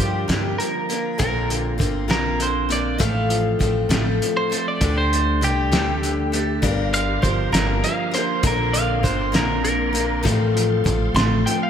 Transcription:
Already playing: G2 D3 F3 G4
0.00 G2 G3 D4 F4 A#4
0.28 G2 G3 A#3 D4 F4 A#4, snare, closed hi-hat
0.59 F3 A#4, closed hi-hat
0.89 A#3 D4 F4 A#4, closed hi-hat
1.18 A#1 A#2 D3 A#3 C4 F4 A#4, kick, closed hi-hat
1.49 D3, closed hi-hat
1.78 G1 D3 A#3 C4 F4 A#4, kick, closed hi-hat
2.08 A#1 A#2 D3 A#3 C4 F4 A#4, snare, closed hi-hat
2.39 D3 C5, closed hi-hat
2.69 A#3 C4 F4 A#4 D5, closed hi-hat
2.98 A1 A2 F3 A3 C4 F4 A4 F5, kick, closed hi-hat
3.29 F3, closed hi-hat
3.59 A1 F3 A3 C4 F4 A4, kick, closed hi-hat
3.89 A1 A2 F3 A3 C4 F4 A4, snare, closed hi-hat
4.22 F3, closed hi-hat
4.37 C5
4.50 A3 C4 F4 A4, closed hi-hat
4.68 D5
4.81 D2 D3 G3 D4 G4 A4, kick, closed hi-hat
4.98 C5
5.12 A3, closed hi-hat
5.41 C2 D3 G3 D4 G4 A4, closed hi-hat
5.71 D2 D3 G3 A3 D4 G4 A4, snare, closed hi-hat
6.03 D3, closed hi-hat
6.32 A3 D4 G4 A4, closed hi-hat
6.62 G1 G2 G3 D4 F4 G4 A#4 F5 A#5, kick, closed hi-hat
6.93 D3 F5, closed hi-hat
7.22 G1 F3 G3 D4 F4 A#4 C5, kick, closed hi-hat
7.52 G1 G3 A#3 D4 F4 A#4, snare, closed hi-hat
7.82 F3 F5, closed hi-hat
8.11 A#3 D4 F4 A#4 C5, closed hi-hat
8.41 A#1 A#2 D3 A#3 C4 F4 A#4 D5 C6, kick, closed hi-hat
8.47 A#4
8.73 D3 F5, closed hi-hat
9.03 G1 D3 A#3 C4 F4 A#4 C5, kick, closed hi-hat
9.32 A#1 A#2 D3 A#3 C4 F4 A#4, snare, closed hi-hat
9.64 D3 A#4, closed hi-hat
9.93 A#3 C4 F4 A#4, closed hi-hat
10.23 A1 A2 F3 A3 C4 F4 A4 F5, kick, closed hi-hat
10.54 F3, closed hi-hat
10.84 A1 F3 A3 C4 F4 A4, kick, closed hi-hat
11.14 A1 A2 F3 A3 C4 F4 A4 C6, snare, closed hi-hat
11.45 F3 G5, closed hi-hat
11.63 F5

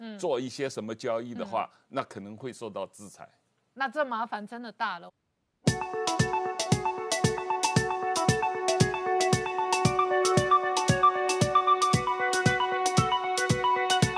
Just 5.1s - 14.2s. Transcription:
5.67 F#4 A4 F#5, kick, closed hi-hat
5.81 A5
5.93 A4
6.07 E4, closed hi-hat
6.19 A4, kick, closed hi-hat
6.33 A5
6.45 A4
6.59 E5, closed hi-hat
6.72 G#4, kick, closed hi-hat
6.85 A5
6.98 A4
7.12 E5, closed hi-hat
7.24 A4, kick, closed hi-hat
7.38 A5
7.50 A5
7.63 A5, closed hi-hat
7.76 A4, kick, closed hi-hat
7.90 A5
8.03 A4
8.16 E4, closed hi-hat
8.28 A4, kick, closed hi-hat
8.42 A5
8.55 A4
8.68 E5, closed hi-hat
8.80 G#4, kick, closed hi-hat
8.94 A5
9.06 A4
9.20 E5, closed hi-hat
9.33 A4, kick, closed hi-hat
9.46 A5
9.58 A5
9.72 A5, closed hi-hat
9.85 D5, kick, closed hi-hat
9.99 D6
10.11 D5
10.25 A4, closed hi-hat
10.37 D5, kick, closed hi-hat
10.51 D6
10.63 D5
10.77 A5, closed hi-hat
10.88 C#5, kick, closed hi-hat
11.03 D6
11.15 D5
11.29 A5, closed hi-hat
11.41 D5, kick, closed hi-hat
11.55 D6
11.67 D6
11.81 D6, closed hi-hat
11.93 B4, kick, closed hi-hat
12.07 B5
12.20 B4
12.33 F#4, closed hi-hat
12.46 B4, kick, closed hi-hat
12.60 B5
12.72 B4
12.85 F#5, closed hi-hat
12.97 A4, kick, closed hi-hat
13.12 B5
13.24 F#5
13.38 B4, closed hi-hat
13.49 B4, kick, closed hi-hat
13.64 B5
13.76 B4
13.90 F#5, closed hi-hat
14.02 F#4 A4 F#5, kick, closed hi-hat

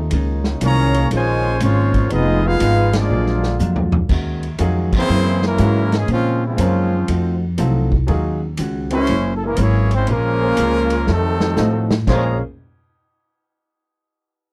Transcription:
Already playing: D#4
0.10 C#2 A#2 D#3 G#3 A#3 C#4, ride
0.44 snare
0.61 C2 A#2 D#3 F3 G#3 A#3 C#4 C#5, hi-hat pedal, ride
0.65 G#4 F5 A#5
0.94 ride
1.10 A#1 A#2 C#3 D#3 F3 G#3 C#4, ride
1.15 F4 C5 C#5 G#5
1.59 G#1 A#2 D#3 F3 G#3 C#4, hi-hat pedal, ride
1.64 G#3 F4 C5 C#5
1.94 kick, ride
2.09 F1 D#3 F3 G#3 B3 D#4 F4, ride
2.13 B3 F4 G#4 D#5
2.44 G#3 B3 D#4 F4 G#4 B4 F5
2.60 G#1 F3 B3 D#4 G#4, hi-hat pedal, ride
2.93 F3 G#3 D4, snare, ride
2.97 A#3 F4 G#4 D5
3.10 A#1 A#2 D3 F#3 G#3 A#3 D4 F4
3.26 snare
3.43 snare
3.59 F2 A#2 F#3 G#3 D4, hi-hat pedal
3.76 floor tom
3.92 floor tom
4.09 D#2 D#3 G#3 C#4 F#4, kick, crash
4.43 ride
4.58 F2 D#3 F#3 G#3 C#4 D#4 F4 F#4 G#4, hi-hat pedal, ride
4.93 C#3 C4, kick, crash
4.97 E3 A#3 E4 G#4 C5
5.09 F#2 F#3 A#3 E4 G#4
5.25 snare
5.42 C#3 E3 A#3, snare
5.47 G#3 C#4 E4 A#4
5.58 G#2 F#3 G#3 A#3 C#4 E4 F#4 G#4 A#4, hi-hat pedal, ride
5.92 C#3 E3 G#3, snare, ride
5.97 A#3 C#4 G#4
6.08 G#2 A#2 C#3 F3 G#3 A#3 C4 C#4 F4 G#4 C5, ride
6.12 C#4
6.44 G#2 C#3 F3 G#3 C4 C#4 F4
6.57 F#2 G#3 A#3 C4 C#4 F4 G#4 A#4 C5, hi-hat pedal, ride
7.07 F2 F3 A3 D#4 F#4, ride
7.58 C2 F3 F#3 A3 C4 D#4 F4 F#4 A4, hi-hat pedal, ride
7.92 kick
8.07 D#2 D#3 F#3 G#3 C#4 D#4 F4 G#4, ride
8.11 F#4
8.57 C#2 D#3 G#3 C#4 F#4, hi-hat pedal, ride
8.90 G#3 C#4 E4 F#4 A#4 C5, ride
9.07 F#1 F#3 A#3, ride
9.11 E4 G#4
9.36 A4
9.44 C#3 E3 G#3 A#3 C#4 E4 A#4
9.56 G#1 F#3 A#3 E4, hi-hat pedal, ride
9.61 E3 A#3 C#4 E4 G#4 C#5
9.91 C4, ride
9.95 G#3 C#4 E4 C5
10.07 A#1 C#3 F3 A#3 C#4 G#4, ride
10.11 G#3 C#4 F4 A#4 C5
10.41 A#3 C#4 F4 G#4 C5
10.57 C#2 A#3 C#4 G#4 C5, hi-hat pedal, ride
10.90 ride
11.07 F2 C3 D#3 F3 A3 D#4 F#4, snare
11.12 F#3 C4 D#4 A4
11.40 snare
11.56 A2 F3 A3 D#4 F4 F#4 C5, snare, hi-hat pedal
11.91 snare
12.07 A#1 A#2 F3 G#3 A#3 C#4 F4 G#4 C5 C#5 F5 A#5, kick, snare, crash

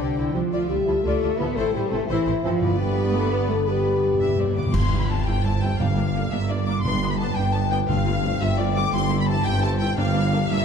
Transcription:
Already playing: C3 D3 G3 D4 C5 G5
0.00 G4 D5
0.15 C2 E4 D5
0.33 C2 D3 F3 G3 C4 D4 F4 C5
0.38 F3
0.42 E4
0.47 A4 D5 E5
0.52 D2 F4
0.68 D2 G3 F4 G4 D5
0.85 D2 F3 E4 F4 A4
1.03 D2 A3 F4 A4 D5
1.22 D2 F4 D5
1.37 D2 A2 F3 B3 E4 F4 B4
1.41 A3 A4
1.48 C4
1.53 A3 A4 C5
1.57 A1 E4 C5
1.73 A1 G3 E4 G4 C5
1.90 A1 E3 A3 C4 E4 A4
2.07 A1 E3 E4 C5
2.26 A1 E4 C5
2.44 A1 G2 E3 F3 C4 E4 F4 A4
2.48 B3
2.52 D4
2.57 D5
2.61 G1 G2 D3 B3 B4
2.78 G3 G4
3.13 A3 A4
3.31 B3 B4
3.48 G2 A3 A4
3.54 B3
3.58 D4
3.62 B4 D5
3.67 G2 D3 G3 B3 G4 D5
3.75 G2
3.98 G2
4.06 G2
4.14 G2
4.20 G2 D4 E5
4.29 G2
4.36 G2 C4 D5
4.43 G2
4.51 G2
4.56 G2 B3 D6
4.66 G2
4.72 G1 G2 G3 E4 C6, concert bass drum, crash
4.83 G3
4.91 G3 C4 E4
5.00 E4 B5
5.08 E3 G3 C4 E4 C5 A5
5.18 E4
5.26 G1 G2 G3 E4 E5 G5
5.36 C6
5.44 G3 E4 E5 A5
5.54 C5
5.61 E3 G3 C4 E4 G5
5.72 C4
5.79 G1 G2 A#3 D4 F5
5.89 D3
5.96 A#3 D4
6.07 F4
6.14 D3 A#3 D4 A#4
6.24 D5
6.31 G1 G2 A#3 D4 E5 F5
6.41 A#5
6.49 A#3 D4 D5 F5
6.59 A#4
6.66 D3 A#3 D4 F4 D6
6.76 D4
6.82 G1 G2 B3 D4 C6
6.93 D3
7.02 B3 D4
7.10 G4 B5
7.18 D3 B3 D4 B4 A5
7.28 D5
7.35 G1 G2 B3 D4 G5
7.45 B5
7.53 B3 D4 A5
7.64 B4
7.70 D3 B3 D4 G4 G5
7.81 D4
7.88 G1 G2 A3 F4 F5
7.99 G3
8.06 A3 C4 F4
8.16 G4
8.23 F3 A3 C4 F4 A4
8.33 C5
8.40 G1 G2 A3 F4 E5 G5
8.49 A5
8.58 A3 F4 D5 G5
8.66 A4
8.74 F3 A3 C4 F4 G4 D6
8.83 C4
8.92 G1 G2 G3 E4 C6
9.01 G3
9.09 G3 C4 E4
9.18 E4 B5
9.26 E3 G3 C4 E4 C5 A5
9.35 E4
9.44 G1 G2 G3 E4 E5 G5
9.53 C6
9.62 G3 E4 E5 A5
9.71 C5
9.79 E3 G3 C4 E4 G5
9.88 C4
9.96 G1 G2 A#3 D4 F5
10.05 D3
10.13 A#3 D4
10.23 F4
10.32 D3 A#3 D4 A#4
10.41 D5
10.50 G1 G2 A#3 D4 E5
10.58 A#5

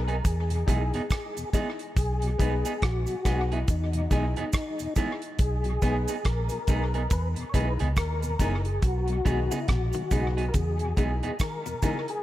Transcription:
Already playing: B1 A#4
0.08 B3 D#4 G#4, closed hi-hat
0.25 E2 G#4, kick, closed hi-hat, cabasa
0.50 E2 B2, closed hi-hat
0.67 B1 E3 G#3 B3 D#4 E4 G#4, kick, closed hi-hat, cabasa
0.94 E2 B2 B3 D#4 G#4, closed hi-hat
1.10 kick, cross-stick, closed hi-hat, cabasa
1.37 E2 B2, closed hi-hat, cabasa
1.53 E3 G#3 B3 D#4 E4 G#4, kick, closed hi-hat, cabasa
1.79 closed hi-hat
1.97 B1 G#4, kick, closed hi-hat, cabasa
2.22 B2 F#3, closed hi-hat
2.38 B1 G#3 B3 D#4 G#4, kick, closed hi-hat, cabasa
2.65 B3 D#4 G#4, closed hi-hat, cabasa
2.82 A#1 F#4, kick, cross-stick, closed hi-hat
3.07 B2 F#3, closed hi-hat, cabasa
3.24 B1 G#3 B3 D#4 G#4, kick, cross-stick, closed hi-hat, cabasa
3.52 B3 D#4 E4 G#4, closed hi-hat
3.68 E2 D#4, kick, closed hi-hat, cabasa
3.93 E2 B2, closed hi-hat
4.10 B1 E3 G#3 B3 D#4 E4 G#4, kick, closed hi-hat, cabasa
4.36 E2 B2 B3 D#4 G#4, closed hi-hat
4.53 kick, cross-stick, closed hi-hat, cabasa
4.79 E2 B2, closed hi-hat, cabasa
4.96 E3 G#3 B3 D#4 E4 G#4, kick, closed hi-hat, cabasa
5.22 closed hi-hat
5.39 B1 G#4, kick, closed hi-hat, cabasa
5.64 B2 F#3, closed hi-hat
5.82 B1 G#3 B3 D#4 G#4, kick, closed hi-hat, cabasa
6.08 B3 D#4 G#4, closed hi-hat, cabasa
6.25 A#1 A#4, kick, cross-stick, closed hi-hat
6.49 B2 F#3, closed hi-hat, cabasa
6.67 B1 G#3 B3 D#4 G#4, kick, closed hi-hat, cabasa
6.94 B3 D#4 G#4, closed hi-hat
7.10 E2 B4, kick, closed hi-hat, cabasa
7.36 E2 B2, closed hi-hat
7.49 C#5
7.54 B1 E3 G#3 B3 D#4 E4 G#4 B4, kick, closed hi-hat, cabasa
7.79 C#2 E2 B2 B3 D#4 G#4, closed hi-hat
7.96 D#2 A#4, kick, cross-stick, closed hi-hat, cabasa
8.22 E2 B2, closed hi-hat, cabasa
8.39 F#1 E3 G#3 B3 D#4 E4 G#4, kick, closed hi-hat, cabasa
8.65 G#4, closed hi-hat
8.82 B1 F#4, kick, closed hi-hat, cabasa
9.08 B2 F#3, closed hi-hat
9.25 B1 D#3 G#3 B3 D#4 G#4, kick, closed hi-hat, cabasa
9.51 C#3 B3 D#4 E4 G#4, closed hi-hat, cabasa
9.68 A#1 B2 F#4, kick, cross-stick, closed hi-hat
9.93 B2 D#3 F#3, closed hi-hat, cabasa
10.11 B1 C#3 G#3 B3 D#4 G#4, kick, closed hi-hat, cabasa
10.37 B3 D#4 G#4, closed hi-hat
10.49 A#4
10.54 E2 C#3 G#4, kick, closed hi-hat, cabasa
10.79 E2 B2, closed hi-hat
10.97 B1 B2 E3 G#3 B3 D#4 E4 G#4, kick, closed hi-hat, cabasa
11.23 E2 B2 B3 D#4 G#4, closed hi-hat
11.39 D#3 A#4, kick, cross-stick, closed hi-hat, cabasa
11.66 E2 B2, closed hi-hat, cabasa
11.82 C#3 E3 G#3 B3 D#4 E4 G#4, kick, closed hi-hat, cabasa
12.08 G#4, closed hi-hat

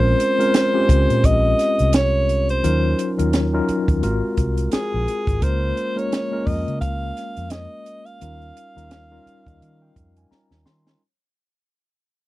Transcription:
Already playing: A#1 G#3 C4 C#4 F4 A#4 C5
0.20 closed hi-hat
0.38 G#3 C4 C#4 F4 A#4, closed hi-hat
0.54 snare, closed hi-hat
0.74 G#3 C4 C#4 F4 G4
0.89 C#2, kick, closed hi-hat
1.10 A#2, closed hi-hat
1.24 A#1 D#5, kick, closed hi-hat
1.59 snare, closed hi-hat
1.79 C2, closed hi-hat
1.93 C#5, snare, closed hi-hat
2.29 closed hi-hat
2.49 C5, closed hi-hat
2.63 D#2 F#3 C#4 D#4 F4 A#4, closed hi-hat
2.99 closed hi-hat
3.18 D#2 F#3 C#4 D#4 F4 A#4, closed hi-hat
3.33 snare, closed hi-hat
3.53 F#3 C#4 D#4 F4 A#4
3.69 muted fingered electric bass stroke, closed hi-hat
3.88 D#2, kick, closed hi-hat
4.02 G#1 G#3 C4 F4 F#4 A#4, closed hi-hat
4.23 muted fingered electric bass stroke
4.37 C2, kick, closed hi-hat
4.57 closed hi-hat
4.72 G#4, muted fingered electric bass stroke, snare, closed hi-hat
4.94 A#1
5.08 closed hi-hat
5.27 G#1, kick, closed hi-hat
5.42 C#2 G#3 A#3 C#4 F4 A#4 C5, kick, closed hi-hat
5.77 closed hi-hat
5.96 G#3 A#3 C#4 F4 A#4 C#5, closed hi-hat
6.12 snare, closed hi-hat
6.31 G#3 A#3 C#4 F4 A#4
6.46 F2 D#5, kick, open hi-hat
6.68 C#3, closed hi-hat
6.81 C#2 F5, kick, closed hi-hat
7.17 snare, closed hi-hat
7.37 F2, closed hi-hat
7.50 D#5, snare, closed hi-hat
7.86 closed hi-hat
8.06 F5, closed hi-hat
8.21 D#2 G3 C#4 D#4 F4 A#4, closed hi-hat
8.42 closed hi-hat
8.57 closed hi-hat
8.76 D#2 G3 C#4 D#4 F4 A#4, closed hi-hat
8.91 snare, closed hi-hat
9.11 G3 C#4 D#4 F4 A#4
9.26 F5, muted fingered electric bass stroke, closed hi-hat
9.47 D#2 D#5, kick, closed hi-hat
9.61 D#3 F5, closed hi-hat
9.82 G5
9.96 F2, kick, closed hi-hat
10.16 G#5, closed hi-hat
10.31 A#5, muted fingered electric bass stroke, snare
10.51 D#2, snare
10.65 D#3 C6, snare
10.87 snare

